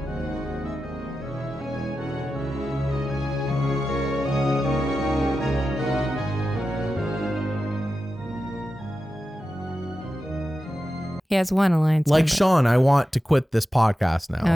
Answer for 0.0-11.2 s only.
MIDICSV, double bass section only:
0, 0, Header, 1, 2, 480
1, 0, Start_track
1, 0, Key_signature, 4, "minor"
1, 0, Tempo, 382409
1, 85, Time_signature, 3, 2, 24, 8
1, 4391, Key_signature, -5, "major"
1, 8245, Tempo, 407332
1, 13700, End_track
2, 0, Start_track
2, 0, Title_t, "Double bass section"
2, 0, Program_c, 0, 48
2, 92, Note_on_c, 0, 39, 83
2, 515, Note_off_c, 0, 39, 0
2, 575, Note_on_c, 0, 39, 73
2, 997, Note_off_c, 0, 39, 0
2, 1052, Note_on_c, 0, 39, 74
2, 1477, Note_off_c, 0, 39, 0
2, 1531, Note_on_c, 0, 28, 85
2, 1953, Note_off_c, 0, 28, 0
2, 2010, Note_on_c, 0, 28, 84
2, 2431, Note_off_c, 0, 28, 0
2, 2485, Note_on_c, 0, 28, 79
2, 2899, Note_off_c, 0, 28, 0
2, 2953, Note_on_c, 0, 37, 90
2, 3366, Note_off_c, 0, 37, 0
2, 3421, Note_on_c, 0, 37, 97
2, 3840, Note_off_c, 0, 37, 0
2, 3911, Note_on_c, 0, 37, 91
2, 4340, Note_off_c, 0, 37, 0
2, 4382, Note_on_c, 0, 37, 107
2, 4813, Note_off_c, 0, 37, 0
2, 4874, Note_on_c, 0, 37, 115
2, 5294, Note_off_c, 0, 37, 0
2, 5342, Note_on_c, 0, 37, 105
2, 5769, Note_off_c, 0, 37, 0
2, 5825, Note_on_c, 0, 37, 108
2, 6248, Note_off_c, 0, 37, 0
2, 6300, Note_on_c, 0, 37, 122
2, 6729, Note_off_c, 0, 37, 0
2, 6793, Note_on_c, 0, 37, 111
2, 7215, Note_off_c, 0, 37, 0
2, 7272, Note_on_c, 0, 36, 103
2, 7719, Note_off_c, 0, 36, 0
2, 7768, Note_on_c, 0, 32, 92
2, 8251, Note_off_c, 0, 32, 0
2, 8256, Note_on_c, 0, 34, 90
2, 8718, Note_off_c, 0, 34, 0
2, 8733, Note_on_c, 0, 32, 83
2, 9886, Note_off_c, 0, 32, 0
2, 10147, Note_on_c, 0, 34, 67
2, 10832, Note_off_c, 0, 34, 0
2, 10873, Note_on_c, 0, 32, 53
2, 11588, Note_off_c, 0, 32, 0
2, 11592, Note_on_c, 0, 30, 64
2, 12319, Note_on_c, 0, 36, 58
2, 12321, Note_off_c, 0, 30, 0
2, 12413, Note_off_c, 0, 36, 0
2, 12567, Note_on_c, 0, 39, 64
2, 13037, Note_off_c, 0, 39, 0
2, 13045, Note_on_c, 0, 29, 65
2, 13700, Note_off_c, 0, 29, 0
2, 13700, End_track
0, 0, End_of_file